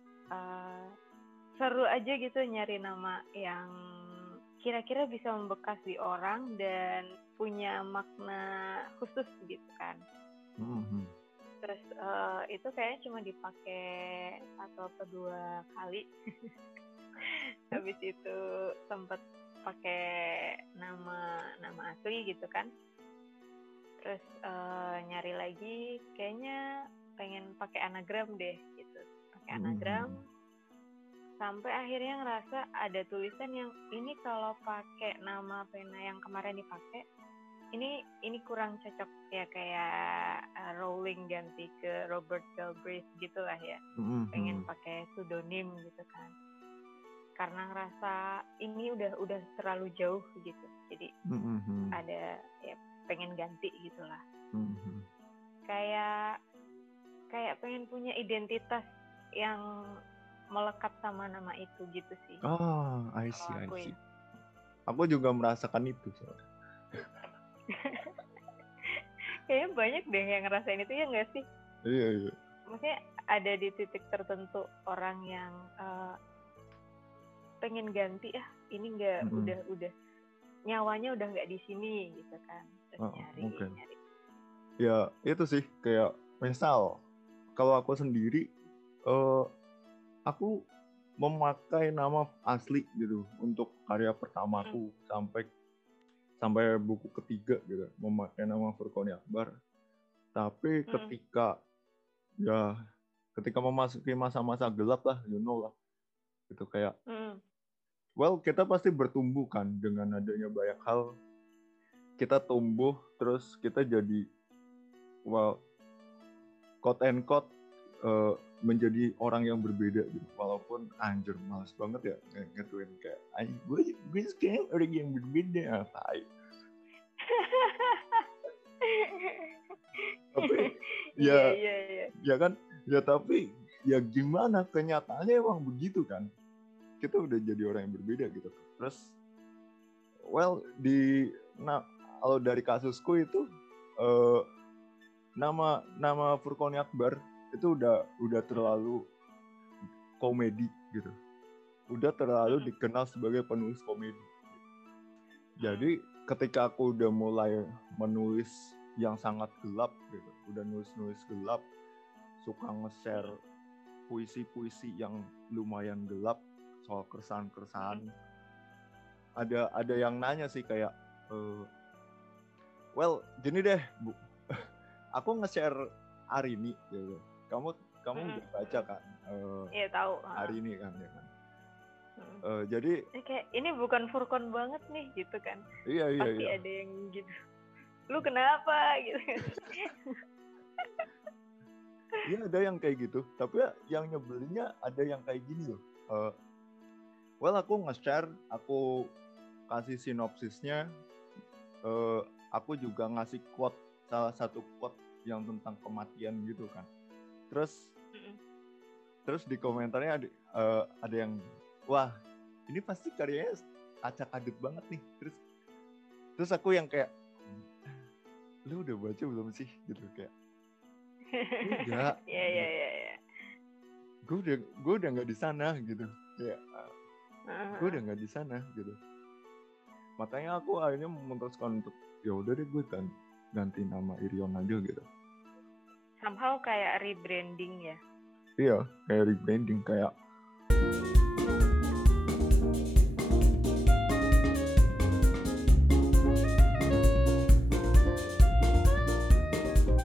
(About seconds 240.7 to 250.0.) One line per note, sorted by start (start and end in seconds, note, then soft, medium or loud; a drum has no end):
240.70 241.00 A#4 loud
240.70 kick medium
240.70 closed hi-hat medium
240.70 shaker loud
240.81 241.26 F2 medium
240.81 241.15 A#3 medium
240.81 241.15 D4 medium
240.81 241.16 F4 medium
240.92 closed hi-hat medium
240.92 shaker medium
241.01 241.15 F#4 medium
241.01 closed hi-hat medium
241.15 241.44 F4 medium
241.15 kick loud
241.15 closed hi-hat medium
241.15 shaker medium
241.26 241.45 A#1 medium
241.37 241.45 A#3 medium
241.37 241.45 D4 medium
241.37 241.45 F4 medium
241.37 cross-stick medium
241.37 closed hi-hat medium
241.37 shaker medium
241.46 241.68 F2 medium
241.46 241.69 A#3 medium
241.46 241.70 D4 medium
241.46 241.64 A#4 medium
241.46 closed hi-hat medium
241.50 241.70 G#4 medium
241.60 241.93 G#4 medium
241.60 kick medium
241.60 closed hi-hat medium
241.60 shaker medium
241.72 242.00 D2 medium
241.82 242.05 A#3 medium
241.82 242.06 D4 medium
241.82 242.06 G#4 medium
241.82 closed hi-hat medium
241.82 shaker medium
241.91 242.06 F4 medium
241.91 closed hi-hat medium
242.06 242.34 D#2 medium
242.06 242.27 G4 medium
242.06 kick loud
242.06 closed hi-hat medium
242.06 shaker medium
242.27 242.35 A#3 medium
242.27 242.35 D#4 medium
242.27 242.36 G4 medium
242.27 cross-stick medium
242.27 closed hi-hat medium
242.27 shaker medium
242.39 242.59 D#2 medium
242.39 242.53 A#3 medium
242.39 242.53 D#4 medium
242.39 242.54 G4 medium
242.39 closed hi-hat medium
242.51 kick medium
242.51 closed hi-hat medium
242.51 shaker medium
242.62 243.08 A#1 medium
242.62 242.96 A#3 medium
242.62 242.96 D#4 medium
242.62 242.97 G4 medium
242.74 closed hi-hat medium
242.74 shaker medium
242.85 closed hi-hat medium
242.96 kick loud
242.96 closed hi-hat medium
242.96 shaker medium
243.08 243.27 D#2 medium
243.18 243.25 A#3 medium
243.18 243.26 D#4 medium
243.18 243.26 G4 medium
243.18 cross-stick medium
243.18 closed hi-hat medium
243.18 shaker medium
243.30 243.49 A#1 medium
243.30 243.51 A#3 medium
243.30 243.51 D#4 medium
243.30 243.52 F4 medium
243.30 closed hi-hat medium
243.41 kick medium
243.41 closed hi-hat medium
243.41 shaker medium
243.54 243.81 A#1 medium
243.64 243.87 A#3 medium
243.64 243.87 D#4 medium
243.64 243.88 G4 loud
243.64 closed hi-hat medium
243.64 shaker medium
243.76 closed hi-hat medium
243.87 244.15 G#1 medium
243.87 244.09 F5 loud
243.87 kick medium
243.87 closed hi-hat medium
243.87 shaker medium
244.09 244.16 C#4 medium
244.09 244.17 D#4 medium
244.09 244.17 G#4 medium
244.09 244.57 D#5 loud
244.09 cross-stick medium
244.09 closed hi-hat medium
244.09 shaker medium
244.21 244.40 G#1 medium
244.21 244.34 C#4 medium
244.21 244.35 D#4 medium
244.21 244.35 G#4 medium
244.21 closed hi-hat medium
244.32 kick medium
244.32 closed hi-hat medium
244.32 shaker loud
244.43 244.72 D#2 medium
244.43 244.77 C#4 medium
244.43 244.78 D#4 medium
244.43 244.78 G#4 medium
244.43 cross-stick medium
244.54 244.79 C#5 medium
244.54 closed hi-hat medium
244.54 shaker medium
244.66 closed hi-hat medium
244.77 244.87 G#1 loud
244.77 245.25 C5 medium
244.77 kick loud
244.77 closed hi-hat medium
244.77 shaker loud
244.90 244.99 G#1 medium
244.99 245.20 F#2 medium
244.99 245.07 C4 medium
244.99 245.07 D#4 medium
244.99 245.07 G#4 medium
244.99 cross-stick medium
244.99 closed hi-hat medium
244.99 shaker medium
245.11 245.32 C4 medium
245.11 245.32 D#4 medium
245.11 245.33 A#4 medium
245.11 closed hi-hat medium
245.22 245.43 F2 medium
245.22 245.46 A#4 medium
245.22 kick medium
245.22 closed hi-hat medium
245.22 shaker loud
245.34 cross-stick medium
245.44 245.66 D#2 medium
245.44 245.68 C4 medium
245.44 245.68 D#4 medium
245.44 245.68 G#4 medium
245.44 245.67 G#4 medium
245.44 closed hi-hat medium
245.44 shaker medium
245.57 closed hi-hat medium
245.67 245.96 C#2 medium
245.67 kick loud
245.67 closed hi-hat medium
245.67 shaker medium
245.89 245.97 C#4 medium
245.89 245.98 F4 medium
245.89 245.98 G#4 medium
245.89 cross-stick medium
245.89 closed hi-hat medium
245.89 shaker medium
246.01 246.22 C#2 medium
246.01 246.15 C#4 medium
246.01 246.15 F4 medium
246.01 246.16 G#4 medium
246.01 closed hi-hat medium
246.13 246.30 C5 medium
246.13 kick medium
246.13 closed hi-hat medium
246.13 shaker medium
246.23 246.72 G#1 medium
246.23 246.58 C#4 medium
246.23 246.58 F4 medium
246.23 246.59 G#4 medium
246.29 246.45 C#5 medium
246.36 closed hi-hat medium
246.36 shaker medium
246.44 246.61 D#5 medium
246.48 closed hi-hat medium
246.58 246.76 F5 loud
246.58 kick loud
246.58 closed hi-hat medium
246.58 shaker loud
246.70 246.89 C#2 medium
246.75 246.89 D#5 medium
246.79 246.87 C#4 medium
246.79 246.88 F4 medium
246.79 246.88 G#4 medium
246.79 cross-stick medium
246.79 closed hi-hat medium
246.79 shaker medium
246.90 247.12 G#1 medium
246.90 247.12 C#4 medium
246.90 247.13 F4 medium
246.90 247.13 A#4 medium
246.90 247.53 C#5 loud
246.90 closed hi-hat medium
247.03 kick medium
247.03 closed hi-hat medium
247.03 shaker medium
247.15 247.43 B1 medium
247.25 247.49 C#4 medium
247.25 247.49 F4 medium
247.25 247.50 A#4 medium
247.25 closed hi-hat medium
247.25 shaker medium
247.38 closed hi-hat medium
247.49 247.78 A#1 loud
247.49 kick loud
247.49 closed hi-hat medium
247.49 shaker medium
247.70 247.78 D4 medium
247.70 247.79 F4 medium
247.70 247.79 A#4 medium
247.70 247.97 C5 medium
247.70 cross-stick medium
247.70 closed hi-hat medium
247.70 shaker medium
247.82 248.03 A#1 medium
247.82 247.96 D4 medium
247.82 247.97 F4 medium
247.82 247.97 A#4 medium
247.82 closed hi-hat medium
247.94 248.41 D5 loud
247.94 kick medium
247.94 closed hi-hat medium
247.94 shaker medium
248.04 248.53 F2 medium
248.04 248.39 D4 medium
248.04 248.39 F4 medium
248.04 248.40 C5 medium
248.17 closed hi-hat medium
248.17 shaker medium
248.29 closed hi-hat medium
248.40 248.83 F5 medium
248.40 kick loud
248.40 closed hi-hat medium
248.40 shaker loud
248.52 248.70 A#1 medium
248.60 248.69 D4 medium
248.60 248.69 F4 medium
248.60 248.70 A#4 medium
248.60 cross-stick medium
248.60 closed hi-hat medium
248.60 shaker medium
248.73 248.93 F2 medium
248.73 248.94 D4 medium
248.73 248.94 F4 medium
248.73 248.95 A#4 medium
248.73 closed hi-hat medium
248.85 249.33 D5 loud
248.85 kick medium
248.85 closed hi-hat medium
248.85 shaker medium
248.97 249.25 A#1 medium
249.06 249.30 D4 medium
249.06 249.30 F4 medium
249.06 249.31 A#4 medium
249.06 closed hi-hat medium
249.06 shaker medium
249.20 closed hi-hat medium
249.30 249.59 D#2 medium
249.30 249.76 D#5 medium
249.30 kick loud
249.30 closed hi-hat medium
249.30 shaker medium
249.52 249.60 D#4 medium
249.52 249.60 G4 medium
249.52 249.61 A#4 medium
249.52 cross-stick medium
249.52 closed hi-hat medium
249.52 shaker medium
249.63 249.84 D#2 medium
249.63 249.78 D#4 medium
249.63 249.78 G4 medium
249.63 249.78 C#5 medium
249.63 closed hi-hat medium
249.76 kick medium
249.76 closed hi-hat medium
249.76 shaker medium
249.86 250.04 A#1 medium
249.86 250.04 D#4 medium
249.86 250.04 G4 medium
249.86 250.04 C5 medium
249.98 250.04 G5 loud
249.98 closed hi-hat medium
249.98 shaker medium